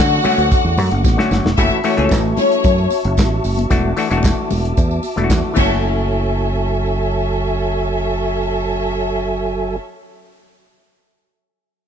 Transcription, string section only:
0.00 1.27 F#4 loud
0.00 1.27 F#5 loud
1.57 1.68 E4 loud
1.57 1.68 E5 loud
1.84 1.95 C#4 medium
1.84 1.95 C#5 medium
2.37 2.88 C#4 medium
2.37 2.88 C#5 loud
5.56 9.75 C#4 medium
5.56 9.75 A4 medium
5.56 9.75 E5 medium

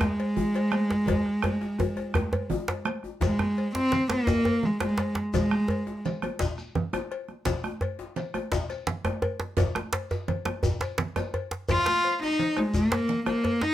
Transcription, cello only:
0.02 2.86 G#3 loud
3.22 3.71 G#3 loud
3.76 4.08 C4 loud
4.12 4.67 A#3 loud
4.65 4.82 G#3 medium
4.83 5.15 G#3 medium
5.35 6.01 G#3 medium
11.71 12.19 F4 loud
12.23 12.59 D#4 loud
12.58 12.77 G#3 medium
12.75 13.26 A#3 loud
13.26 13.63 A#3 medium
13.62 13.73 D#4 loud

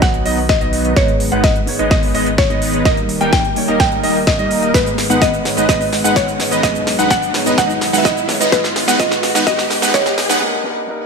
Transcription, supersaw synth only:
0.00 0.23 F#3 medium
0.00 0.23 B3 medium
0.00 0.23 D#4 medium
0.00 0.23 B4 medium
0.00 0.23 D#5 medium
0.26 0.39 F#3 medium
0.26 0.39 B3 medium
0.26 0.39 D#4 medium
0.26 0.39 B4 medium
0.26 0.39 D#5 loud
0.61 0.94 F#3 medium
0.61 0.94 B3 medium
0.61 0.94 D#4 medium
0.61 0.94 B4 medium
0.61 0.94 D#5 medium
0.96 1.10 G#3 medium
0.96 1.10 B3 medium
0.96 1.10 D#4 medium
0.96 1.10 B4 medium
0.96 1.10 D#5 medium
1.32 1.54 G#3 loud
1.32 1.54 B3 medium
1.32 1.54 D#4 medium
1.32 1.54 B4 medium
1.32 1.54 F#5 loud
1.79 2.12 G#3 medium
1.79 2.12 B3 medium
1.79 2.12 D#4 medium
1.79 2.12 B4 medium
1.79 2.12 D#5 medium
2.14 2.28 G#3 medium
2.14 2.28 B3 medium
2.14 2.28 D#4 medium
2.14 2.28 B4 medium
2.14 2.28 D#5 loud
2.50 2.83 G#3 medium
2.50 2.83 B3 medium
2.50 2.83 D#4 medium
2.50 2.83 B4 medium
2.50 2.83 D#5 loud
2.85 2.99 G3 medium
2.85 2.99 A#3 medium
2.85 2.99 D#4 medium
2.85 2.99 A#4 medium
2.85 2.99 D#5 medium
3.21 3.43 G3 loud
3.21 3.43 A#3 medium
3.21 3.43 D#4 medium
3.21 3.43 A#4 medium
3.21 3.43 G5 loud
3.68 4.01 G3 medium
3.68 4.01 A#3 medium
3.68 4.01 D#4 medium
3.68 4.01 A#4 medium
3.68 4.01 D#5 medium
4.04 4.17 G3 medium
4.04 4.17 A#3 medium
4.04 4.17 D#4 medium
4.04 4.17 A#4 medium
4.04 4.17 D#5 loud
4.39 4.72 G3 medium
4.39 4.72 A#3 medium
4.39 4.72 D#4 medium
4.39 4.72 A#4 medium
4.39 4.72 D#5 loud
4.74 4.88 G#3 medium
4.74 4.88 B3 medium
4.74 4.88 D#4 medium
4.74 4.88 B4 medium
4.74 4.88 D#5 medium
5.10 5.31 G#3 medium
5.10 5.31 B3 medium
5.10 5.31 D#4 medium
5.10 5.31 B4 medium
5.10 5.31 F#5 loud
5.57 5.67 G#3 medium
5.57 5.67 B3 medium
5.57 5.67 D#4 medium
5.57 5.67 B4 medium
5.57 5.67 D#5 medium
5.69 5.82 G#3 medium
5.69 5.82 B3 medium
5.69 5.82 D#4 medium
5.69 5.82 B4 medium
5.69 5.82 D#5 medium
6.04 6.26 G#3 medium
6.04 6.26 B3 medium
6.04 6.26 D#4 medium
6.04 6.26 B4 medium
6.04 6.26 F#5 loud
6.52 6.61 G#3 medium
6.52 6.61 B3 medium
6.52 6.61 D#4 medium
6.52 6.61 B4 medium
6.52 6.61 D#5 medium
6.63 6.77 G#3 medium
6.63 6.77 B3 medium
6.63 6.77 D#4 medium
6.63 6.77 B4 medium
6.63 6.77 D#5 medium
6.99 7.20 G#3 medium
6.99 7.20 B3 medium
6.99 7.20 D#4 medium
6.99 7.20 B4 medium
6.99 7.20 F#5 loud
7.46 7.56 G#3 medium
7.46 7.56 B3 medium
7.46 7.56 D#4 medium
7.46 7.56 B4 medium
7.46 7.56 D#5 medium
7.58 7.71 G#3 medium
7.58 7.71 B3 medium
7.58 7.71 D#4 medium
7.58 7.71 B4 medium
7.58 7.71 D#5 medium
7.93 8.15 G#3 medium
7.93 8.15 B3 medium
7.93 8.15 D#4 medium
7.93 8.15 B4 medium
7.93 8.15 F#5 loud
8.40 8.50 G#3 medium
8.40 8.50 B3 medium
8.40 8.50 D#4 medium
8.40 8.50 B4 medium
8.40 8.50 D#5 loud
8.52 8.66 G#3 medium
8.52 8.66 B3 medium
8.52 8.66 D#4 medium
8.52 8.66 B4 medium
8.52 8.66 D#5 medium
8.88 8.98 G#3 loud
8.88 8.98 B3 medium
8.88 8.98 D#4 medium
8.88 8.98 B4 medium
8.88 8.98 F#5 loud
9.00 9.13 G#3 medium
9.00 9.13 B3 medium
9.00 9.13 D#4 medium
9.00 9.13 B4 medium
9.00 9.13 D#5 loud
9.35 9.45 G#3 loud
9.35 9.45 B3 medium
9.35 9.45 D#4 medium
9.35 9.45 B4 medium
9.35 9.45 F#5 loud
9.47 9.60 G#3 medium
9.47 9.60 B3 medium
9.47 9.60 D#4 medium
9.47 9.60 B4 medium
9.47 9.60 D#5 loud
9.82 9.92 G#3 loud
9.82 9.92 B3 medium
9.82 9.92 D#4 medium
9.82 9.92 B4 medium
9.82 9.92 F#5 loud
9.94 10.08 G#3 medium
9.94 10.08 B3 medium
9.94 10.08 D#4 medium
9.94 10.08 B4 medium
9.94 10.08 D#5 medium
10.29 10.39 G#3 loud
10.29 10.39 B3 loud
10.29 10.39 D#4 medium
10.29 10.39 B4 medium
10.29 10.39 F#5 loud

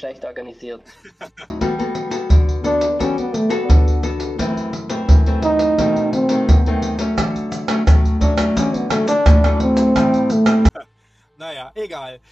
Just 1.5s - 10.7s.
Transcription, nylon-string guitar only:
1.61 2.27 G3 medium
1.61 1.72 B3 medium
1.61 1.73 F#4 medium
1.61 1.73 A4 medium
1.79 2.08 B3 medium
1.79 2.08 F#4 medium
1.79 2.08 A4 medium
2.10 2.58 B3 medium
2.10 2.59 F#4 medium
2.10 2.59 A4 medium
2.29 2.96 D3 medium
2.64 2.85 B3 medium
2.64 2.85 F#4 soft
2.64 2.85 A4 medium
2.99 3.66 G3 medium
2.99 3.32 B3 medium
2.99 3.32 F#4 soft
2.99 3.33 A4 medium
3.49 3.97 B3 medium
3.49 3.98 F#4 medium
3.49 3.98 A4 medium
3.69 4.35 D3 medium
4.03 4.36 B3 medium
4.03 4.36 F#4 soft
4.03 4.36 A4 medium
4.38 5.05 F#2 medium
4.38 4.72 E3 medium
4.38 4.72 A3 medium
4.38 4.72 C4 medium
4.89 5.20 E3 medium
4.89 5.20 A3 medium
4.89 5.20 C4 medium
5.09 5.75 F#2 medium
5.27 5.73 E3 medium
5.27 5.73 A3 medium
5.27 5.73 C4 medium
5.78 6.45 B2 medium
5.78 6.25 D#3 medium
5.78 6.25 A3 medium
5.78 6.25 C4 medium
6.29 6.59 D#3 medium
6.29 6.59 A3 medium
6.29 6.60 C4 medium
6.49 7.14 F#2 medium
6.67 6.95 D#3 medium
6.67 6.95 A3 medium
6.67 6.96 C4 medium
6.99 7.64 F#3 medium
6.99 7.64 A3 medium
6.99 7.64 C#4 medium
7.18 7.84 D3 medium
7.68 7.81 F#3 medium
7.68 7.81 A3 medium
7.68 7.81 C#4 medium
7.87 8.53 A2 medium
7.87 8.16 F#3 medium
7.87 8.17 A3 medium
7.87 8.17 C#4 medium
8.21 8.32 F#3 medium
8.21 8.32 A3 soft
8.21 8.32 C#4 medium
8.37 8.85 F#3 medium
8.37 8.85 A3 medium
8.37 8.85 C#4 medium
8.56 9.22 D3 medium
8.90 9.11 F#3 medium
8.90 9.11 A3 medium
8.90 9.12 C#4 medium
9.26 9.92 A2 medium
9.26 9.36 F#3 medium
9.26 9.37 A3 medium
9.26 9.37 C#4 medium
9.44 9.90 F#3 medium
9.44 9.91 A3 medium
9.44 9.91 C#4 medium
9.96 10.62 A2 medium
9.96 10.28 G3 medium
9.96 10.28 C4 medium
9.96 10.29 E4 medium
10.46 10.69 G3 medium
10.46 10.69 C4 medium
10.46 10.69 E4 medium
10.65 10.69 E3 medium

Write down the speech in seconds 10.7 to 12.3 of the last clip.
Naja, egal.